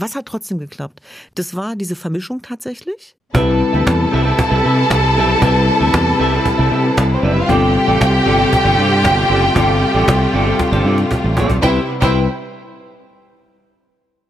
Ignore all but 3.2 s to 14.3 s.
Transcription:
3.34 C2 C3 G3 C4 E4 G4 A4 B4 E5 A5, cajon bass
3.60 muted clean electric guitar stroke
3.73 D2 C4 G4 B4 E5, cajon slap
3.87 E2, muted clean electric guitar stroke, cajon bass, cajon slap
4.00 muted clean electric guitar stroke
4.12 C2 C4 G4 B4 E5
4.24 C4 G4 B4 E5, cajon slap
4.38 muted clean electric guitar stroke, cajon bass
4.50 C2 C4 G4 B4 E5
4.63 C3 C4 G4 B4 E5
4.77 muted clean electric guitar stroke
4.90 C2, cajon bass, cajon slap
5.04 muted clean electric guitar stroke
5.17 B1 C4 G4 B4 E5
5.29 muted clean electric guitar stroke
5.40 C2 G3 C4 E4 G4 B4 E5, cajon bass
5.68 muted clean electric guitar stroke
5.80 D2 C4 G4 B4 E5, cajon slap
5.94 E2, muted clean electric guitar stroke, cajon bass, cajon slap
6.06 muted clean electric guitar stroke
6.19 C2 C4 G4 B4 E5
6.32 C4 G4 B4 E5, cajon slap
6.46 muted clean electric guitar stroke, cajon bass
6.58 C2 C4 G4 B4 E5
6.72 C3 C4 G4 B4 E5
6.85 muted clean electric guitar stroke, cajon slap
6.97 C2, cajon bass, cajon slap
7.11 C4 C5, muted clean electric guitar stroke
7.23 F#1 C4 D4 G4 B4 D5 E5
7.32 E4 E5
7.36 muted clean electric guitar stroke
7.40 F4 F5
7.48 G1 G3 A3 C4 F4 G4 A4 D5 G5, cajon bass
7.75 muted clean electric guitar stroke
7.87 A1 C4 F4 A4 D5, cajon slap
8.00 C2, muted clean electric guitar stroke, cajon bass, cajon slap
8.14 muted clean electric guitar stroke
8.25 G1 C4 F4 A4 D5
8.38 C4 F4 A4 D5, cajon slap
8.52 muted clean electric guitar stroke, cajon bass
8.64 G1 C4 F4 A4 D5
8.78 G2 C4 F4 A4 D5
8.91 muted clean electric guitar stroke
9.04 G1, cajon bass, cajon slap
9.17 muted clean electric guitar stroke
9.29 F#1 C4 F4 A4 D5
9.43 muted clean electric guitar stroke
9.54 G1 G3 C4 F4 A4 D5, cajon bass
9.81 muted clean electric guitar stroke
9.94 A1 C4 F4 A4 D5, cajon slap
10.08 C2, muted clean electric guitar stroke, cajon bass, cajon slap
10.22 muted clean electric guitar stroke
10.33 G1 C4 F4 A4 D5
10.46 C4 F4 A4 D5, cajon slap
10.59 muted clean electric guitar stroke, cajon bass, cajon slap
10.72 G1 C4 F4 A4 D5, cajon slap
10.84 G2 C4 F4 A4 D5
10.98 muted clean electric guitar stroke, cajon slap
11.11 cajon bass, cajon slap
11.24 A1, muted clean electric guitar stroke
11.37 A#1 C4 F4 A4 D5, cajon bass
11.50 B1, muted clean electric guitar stroke, cajon bass
11.62 C2 C3 G3 B3 C4 E4 G4 B4 C5 E5 G5, cajon bass, cajon slap
12.01 C2 G3 C4 E4 G4 B4 C5 E5 G5, cajon bass

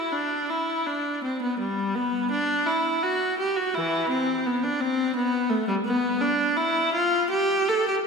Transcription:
Already playing: E4
0.13 D4
0.50 E4
0.86 D4
1.24 C4
1.42 B3
1.59 G3
1.95 B3
2.31 D4
2.66 E4
3.03 F#4
3.39 G4
3.56 F#4
3.75 E3 E4
4.09 C4
4.46 B3
4.64 D4
4.81 C4
5.16 B3
5.50 A3
5.68 G3
5.85 B3
6.21 D4
6.57 E4
6.94 F4
7.30 G4
7.69 A4
7.88 G4

